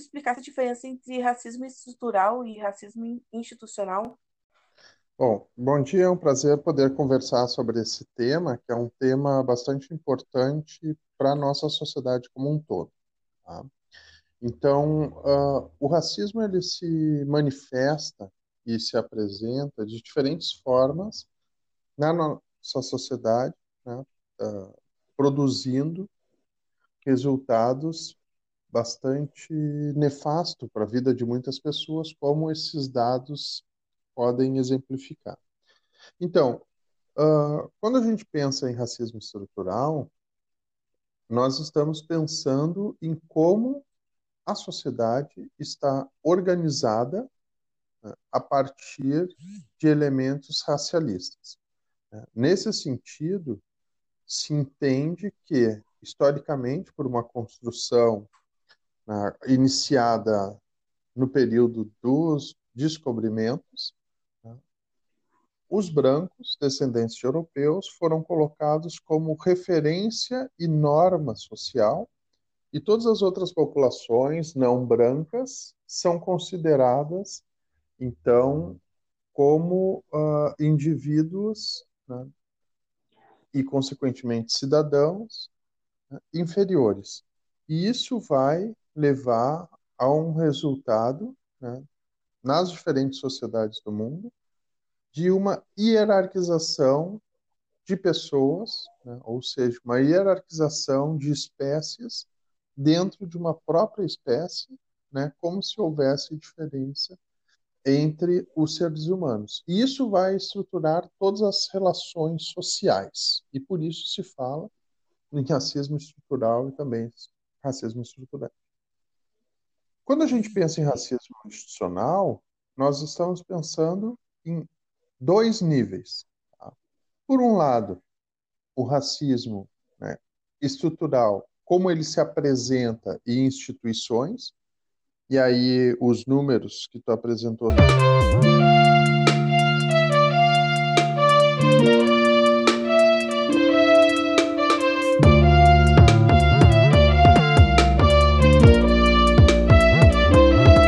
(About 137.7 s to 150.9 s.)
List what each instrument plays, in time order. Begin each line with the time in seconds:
137.77 808-style bass C3, violin section D5, kick
137.89 snare, closed hi-hat
137.99 violin section C5, closed hi-hat
138.21 808-style bass A#1, open hi-hat
138.31 808-style bass C3, closed hi-hat
138.38 tine electric piano D3 A3
138.42 tine electric piano F4, violin section D5, closed hi-hat
138.63 violin section F5
138.85 closed hi-hat
139.06 closed hi-hat
139.27 snare, closed hi-hat
139.48 violin section F5
139.59 closed hi-hat
139.80 closed hi-hat
139.91 violin section E5, closed hi-hat
140.12 violin section D5, closed hi-hat
140.33 violin section F5
140.55 closed hi-hat
140.76 closed hi-hat
140.97 snare, closed hi-hat
141.19 violin section D5
141.29 closed hi-hat
141.40 closed hi-hat
141.59 tine electric piano D3 A3 D4, violin section C5, closed hi-hat
141.72 closed hi-hat
141.79 tine electric piano A#3 F4, closed hi-hat
141.83 violin section A#4, tine electric piano D5, closed hi-hat
141.93 closed hi-hat
142.00 closed hi-hat
142.04 violin section D5, closed hi-hat
142.25 closed hi-hat
142.46 closed hi-hat
142.67 snare, closed hi-hat
142.89 violin section E5
142.99 closed hi-hat
143.21 closed hi-hat
143.31 violin section D5, closed hi-hat
143.49 tine electric piano D4 E4, violin section C5, closed hi-hat
143.57 tine electric piano C5
143.74 violin section E5
143.95 closed hi-hat
144.02 closed hi-hat
144.09 closed hi-hat
144.17 closed hi-hat
144.38 snare, closed hi-hat
144.58 violin section D5
144.70 snare, closed hi-hat
144.80 violin section C5, closed hi-hat
145.02 open hi-hat
145.12 closed hi-hat
145.19 808-style bass D2, tine electric piano D3 A3, kick, closed hi-hat
145.23 tine electric piano F4, violin section D5
145.44 violin section F5
145.65 closed hi-hat
145.87 closed hi-hat
145.97 808-style bass A2, kick
146.08 snare, closed hi-hat
146.29 808-style bass D2, violin section F5, kick
146.40 closed hi-hat
146.51 808-style bass D3
146.61 808-style bass A2, kick, closed hi-hat
146.72 violin section E5, closed hi-hat
146.83 808-style bass D3
146.93 808-style bass D2, violin section D5, closed hi-hat
147.14 violin section F5
147.25 808-style bass D2, kick
147.36 808-style bass D3, closed hi-hat
147.57 808-style bass C2, kick, closed hi-hat
147.78 snare, closed hi-hat
147.99 808-style bass D2, violin section D5, kick
148.10 closed hi-hat
148.21 closed hi-hat
148.40 tine electric piano D3 A3 D4, violin section C5, closed hi-hat
148.53 closed hi-hat
148.59 808-style bass A#1, tine electric piano A#3 F4, kick, closed hi-hat
148.64 violin section A#4, tine electric piano D5, closed hi-hat
148.74 closed hi-hat
148.81 closed hi-hat
148.85 violin section D5, closed hi-hat
149.06 closed hi-hat
149.27 closed hi-hat
149.38 808-style bass A#1, kick
149.48 snare, closed hi-hat
149.70 808-style bass A#1, violin section E5, kick
149.80 closed hi-hat
149.91 808-style bass F3
150.02 808-style bass A#1, kick, closed hi-hat
150.12 violin section D5, closed hi-hat
150.23 808-style bass F2
150.30 808-style bass C2, tine electric piano D4 E4, violin section C5, closed hi-hat
150.38 tine electric piano C5
150.55 808-style bass C3, violin section E5
150.65 808-style bass C2, kick
150.76 808-style bass C2, closed hi-hat
150.83 closed hi-hat